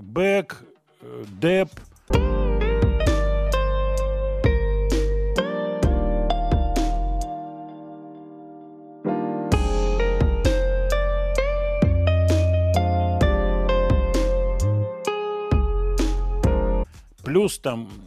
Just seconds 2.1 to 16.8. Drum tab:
CC |----------------|----------------|x---------------|----------------|
HH |x---x-x-x---x-x-|x---x-x---------|x---x-x-x---x-x-|x---x-x-x---x-x-|
SD |----o-------o---|---ro-----------|----o-------o---|----o-------o---|
BD |o--o------o-----|o--o------------|o--o------o-----|o--o------o---o-|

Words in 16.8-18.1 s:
плюс там